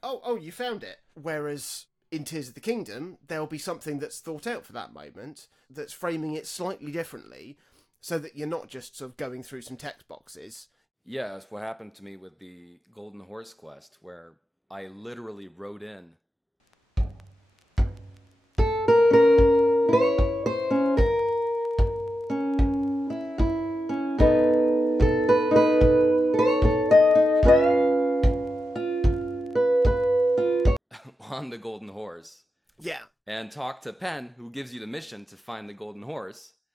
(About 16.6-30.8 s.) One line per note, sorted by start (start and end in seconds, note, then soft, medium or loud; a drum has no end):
16.97 kick soft
17.78 18.52 F#2 medium
17.78 kick medium
18.58 19.32 F#2 medium
18.58 18.85 A4 medium
18.58 kick medium
18.88 19.12 A#4 medium
19.10 20.69 C#4 soft
19.10 19.93 A#4 medium
19.38 20.12 F#2 medium
19.38 kick medium
19.89 20.95 E4 soft
19.93 20.45 C#5 medium
20.18 20.93 F#2 medium
20.18 kick medium
20.46 20.97 C5 medium
20.70 20.96 C#4 soft
20.97 21.73 F#2 medium
20.97 24.20 A#4 medium
20.97 kick medium
21.79 22.54 F#2 medium
21.79 kick medium
22.30 23.88 C#4 soft
22.59 23.34 F#2 medium
22.59 kick medium
23.10 23.38 E4 soft
23.38 24.14 F#2 medium
23.38 24.17 E4 soft
23.38 kick soft
23.89 24.16 C#4 soft
24.18 24.94 B2 medium
24.18 27.39 B3 soft
24.18 25.50 D#4 soft
24.18 25.01 A4 soft
24.18 25.28 B4 soft
24.18 kick medium
25.00 25.75 B2 medium
25.00 26.09 A4 medium
25.00 kick medium
25.29 25.55 B4 medium
25.51 27.13 D#4 soft
25.56 26.36 B4 medium
25.81 26.56 B2 medium
25.81 kick medium
26.34 26.63 A4 soft
26.39 26.91 C#5 medium
26.62 27.38 B2 medium
26.62 27.41 A4 soft
26.62 kick medium
26.91 27.44 D#5 medium
27.15 27.41 D#4 soft
27.43 28.18 C#3 medium
27.43 30.62 C#4 soft
27.43 28.74 F4 soft
27.43 29.54 B4 soft
27.43 kick medium
27.48 27.66 E5 medium
27.66 30.67 F5 medium
28.23 28.98 C#3 medium
28.23 kick medium
28.76 30.36 F4 soft
29.04 29.79 C#3 medium
29.04 kick medium
29.55 29.85 B4 soft
29.85 30.59 C#3 medium
29.85 30.62 B4 soft
29.85 kick medium
30.38 30.63 F4 soft
30.65 30.77 F#2 medium
30.65 30.77 C#5 soft
30.65 kick medium